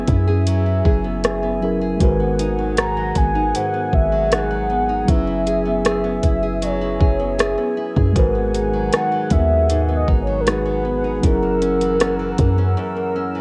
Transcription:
0.00 0.46 F#3 medium
0.00 1.56 F#3 medium
0.00 1.04 B3 medium
0.00 1.57 C#4 medium
0.00 1.58 E4 medium
0.00 0.27 G#4 medium
0.00 1.59 G#4 medium
0.00 11.20 G#4 medium
0.00 1.60 B4 medium
0.00 1.97 E5 medium
0.00 1.97 G#5 medium
0.08 0.82 F#2 loud
0.08 0.65 E4 medium
0.08 kick medium
0.08 closed hi-hat soft
0.28 0.85 G#4 medium
0.47 2.58 F#3 medium
0.47 closed hi-hat medium
0.66 1.61 E4 medium
0.85 1.97 F#1 loud
0.85 1.23 G#4 medium
0.85 kick medium
1.04 1.42 B3 medium
1.24 1.81 G#4 medium
1.24 cross-stick loud
1.24 closed hi-hat medium
1.43 2.19 B3 medium
1.61 2.00 F#3 medium
1.61 2.00 C#4 medium
1.61 2.08 E4 medium
1.61 2.01 E4 soft
1.61 2.01 G#4 medium
1.61 2.02 A#4 medium
1.81 2.61 G#4 medium
1.98 3.12 G#1 loud
1.98 3.53 G#2 medium
1.98 5.04 D#3 medium
1.98 5.03 G#3 medium
1.98 5.04 F#4 medium
1.98 5.05 F#5 medium
1.98 5.05 G#5 medium
1.98 kick loud
1.98 closed hi-hat medium
2.03 5.05 A#4 medium
2.03 5.06 B4 medium
2.20 3.16 B3 medium
2.39 2.76 D#4 medium
2.39 closed hi-hat medium
2.58 2.96 F#3 medium
2.77 3.34 D#4 medium
2.77 3.19 A#5 loud
2.77 cross-stick loud
2.77 closed hi-hat medium
2.97 4.12 F#3 medium
3.15 3.53 G#1 loud
3.15 3.73 B3 medium
3.15 3.57 G#5 loud
3.15 kick medium
3.15 closed hi-hat soft
3.35 3.93 D#4 medium
3.55 5.16 G#2 medium
3.55 3.96 F#5 loud
3.55 closed hi-hat medium
3.73 4.69 B3 medium
3.93 5.04 G#1 loud
3.93 4.35 E5 medium
3.93 kick medium
4.12 4.50 F#3 medium
4.31 4.88 D#4 medium
4.31 5.11 F#5 loud
4.31 cross-stick loud
4.31 closed hi-hat medium
4.51 5.08 F#3 medium
4.70 5.65 B3 medium
4.89 5.16 D#4 medium
5.05 6.20 F#1 loud
5.05 8.10 F#3 medium
5.05 6.61 F#3 medium
5.05 8.11 C#4 medium
5.05 8.12 E4 medium
5.05 8.13 E5 medium
5.05 11.20 G#5 medium
5.05 kick loud
5.05 closed hi-hat medium
5.09 8.13 G#4 medium
5.09 8.14 B4 medium
5.09 5.86 E5 loud
5.27 6.22 E4 medium
5.47 5.84 G#4 medium
5.47 closed hi-hat medium
5.66 6.04 B3 medium
5.85 6.42 G#4 medium
5.85 6.65 E5 loud
5.85 cross-stick loud
5.85 closed hi-hat medium
6.04 7.19 B3 medium
6.23 6.97 F#1 loud
6.23 6.80 E4 medium
6.23 kick medium
6.23 closed hi-hat soft
6.43 7.00 G#4 medium
6.62 8.73 F#3 medium
6.62 7.78 C#5 medium
6.62 closed hi-hat medium
6.81 7.76 E4 medium
7.00 7.56 F#1 loud
7.00 7.38 G#4 medium
7.00 kick medium
7.19 7.57 B3 medium
7.39 7.96 G#4 medium
7.39 cross-stick loud
7.39 closed hi-hat medium
7.58 8.34 B3 medium
7.77 8.23 E4 medium
7.96 8.15 F#2 loud
7.96 8.76 G#4 medium
7.96 kick medium
8.12 8.90 G#1 loud
8.12 9.68 G#2 medium
8.12 10.42 D#3 medium
8.12 10.41 G#3 medium
8.12 10.43 F#4 medium
8.12 13.41 F#5 medium
8.12 kick loud
8.12 closed hi-hat medium
8.18 10.44 A#4 medium
8.18 10.44 B4 medium
8.35 9.30 B3 medium
8.54 8.91 D#4 medium
8.54 closed hi-hat soft
8.73 9.11 F#3 medium
8.93 9.50 D#4 medium
8.93 9.34 F#5 loud
8.93 cross-stick loud
8.93 closed hi-hat medium
9.12 10.27 F#3 medium
9.30 10.05 D#2 loud
9.30 9.87 B3 medium
9.30 9.96 E5 loud
9.30 kick medium
9.30 closed hi-hat soft
9.69 11.23 G#2 medium
9.69 closed hi-hat medium
9.89 10.83 B3 medium
9.96 10.08 D#5 loud
10.08 11.20 G#1 loud
10.08 10.45 D#4 medium
10.08 kick medium
10.22 10.42 C#5 medium
10.27 10.65 F#3 medium
10.41 10.49 A#4 medium
10.45 11.23 G#3 soft
10.45 11.23 D#4 soft
10.45 11.03 D#4 medium
10.45 11.24 F#4 soft
10.45 11.24 G#4 soft
10.45 11.24 B4 loud
10.45 11.25 B4 medium
10.45 cross-stick loud
10.45 closed hi-hat medium
10.66 11.81 F#3 medium
10.85 11.31 B3 medium
11.04 11.31 D#4 medium
11.21 12.35 F#1 loud
11.21 12.76 F#2 medium
11.21 13.41 F#3 medium
11.21 13.41 C#4 medium
11.21 13.41 E4 medium
11.21 13.41 A#4 medium
11.21 13.41 E6 medium
11.21 kick loud
11.21 closed hi-hat medium
11.25 13.41 G#4 medium
11.25 13.41 A#4 loud
11.25 13.41 A#4 medium
11.43 12.38 A#3 medium
11.62 11.99 C#4 medium
11.62 closed hi-hat soft
11.81 12.18 E3 medium
11.81 closed hi-hat soft
12.00 12.57 C#4 medium
12.00 cross-stick loud
12.00 closed hi-hat medium
12.19 13.34 E3 medium
12.38 12.76 F#2 loud
12.38 12.95 A#3 medium
12.38 kick medium
12.38 closed hi-hat soft
12.58 13.14 C#4 medium
12.77 13.41 F#2 medium
12.96 13.41 A#3 medium
13.16 13.41 C#4 medium
13.35 13.41 E3 medium

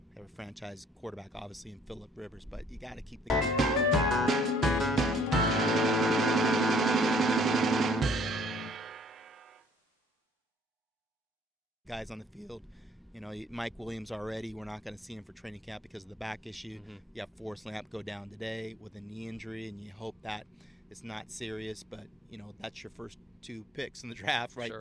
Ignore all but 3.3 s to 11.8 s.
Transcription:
3.30 3.41 D3 medium
3.30 3.41 F#3 medium
3.30 3.41 B3 medium
3.30 3.41 F#4 medium
3.30 3.41 E5 medium
3.41 3.48 D2 medium
3.41 3.57 B3 soft
3.41 3.58 F#4 soft
3.41 3.58 A4 medium
3.41 3.58 C5 medium
3.41 closed hi-hat medium
3.58 3.72 D2 medium
3.58 3.76 F#3 medium
3.58 3.76 B3 medium
3.58 3.74 F#4 medium
3.58 3.74 A4 medium
3.58 3.76 C5 loud
3.58 kick medium
3.58 snare loud
3.58 closed hi-hat medium
3.75 3.83 D2 medium
3.75 3.91 B3 soft
3.75 3.92 F#4 medium
3.75 3.92 A4 medium
3.75 3.93 D5 medium
3.75 closed hi-hat medium
3.91 4.06 E2 loud
3.91 4.10 E3 medium
3.91 4.10 G#3 medium
3.91 4.10 B3 medium
3.91 4.09 C#4 medium
3.91 4.08 G#4 medium
3.91 4.61 G#4 loud
3.91 kick loud
3.91 closed hi-hat medium
4.10 4.24 B2 loud
4.10 4.26 B3 soft
4.10 4.27 C#4 medium
4.10 4.28 G#4 soft
4.10 closed hi-hat medium
4.27 4.41 C#3 medium
4.27 4.45 G#3 medium
4.27 4.45 B3 medium
4.27 4.44 C#4 medium
4.27 4.43 G#4 medium
4.27 snare loud
4.27 closed hi-hat medium
4.44 4.61 B3 soft
4.44 4.62 C#4 medium
4.44 4.62 G#4 medium
4.44 closed hi-hat medium
4.62 4.80 E3 medium
4.62 4.76 E3 medium
4.62 4.80 G#3 loud
4.62 4.80 B3 loud
4.62 4.79 C#4 loud
4.62 4.78 G#4 loud
4.62 kick loud
4.62 closed hi-hat medium
4.79 4.93 C#3 loud
4.79 4.96 B3 soft
4.79 4.97 C#4 medium
4.79 4.97 G#4 medium
4.79 closed hi-hat medium
4.97 5.11 E3 medium
4.97 5.15 G#3 medium
4.97 5.15 B3 medium
4.97 5.15 C#4 medium
4.97 5.13 G#4 medium
4.97 kick medium
4.97 snare loud
4.97 closed hi-hat medium
5.14 5.22 E3 medium
5.14 5.33 B3 soft
5.14 5.33 C#4 soft
5.14 5.32 G#4 medium
5.14 closed hi-hat medium
5.26 8.66 A2 medium
5.32 8.05 A2 loud
5.32 8.66 E3 medium
5.32 8.05 A4 loud
5.32 kick medium
5.32 crash medium
5.36 8.66 F#3 medium
5.36 8.66 A3 loud
5.44 8.66 C#4 medium
5.44 8.66 F#4 medium
5.50 snare soft
5.58 snare soft
5.67 snare medium
5.75 snare medium
5.84 snare medium
5.92 snare soft
6.01 snare medium
6.10 snare medium
6.18 snare medium
6.27 snare medium
6.35 snare medium
6.44 snare medium
6.52 snare medium
6.61 snare medium
6.69 snare medium
6.78 snare medium
6.86 snare medium
6.94 snare medium
7.03 snare medium
7.11 snare medium
7.20 snare medium
7.28 snare medium
7.37 snare medium
7.45 snare medium
7.54 snare medium
7.63 snare loud
7.71 snare loud
7.80 snare medium
8.02 kick medium
8.02 crash medium

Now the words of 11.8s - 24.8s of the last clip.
guys on the field. You know, Mike Williams already. We're not going to see him for training camp because of the back issue. Mm-hmm. You have Forrest Lamp go down today with a knee injury, and you hope that it's not serious. But you know, that's your first two picks in the draft right sure.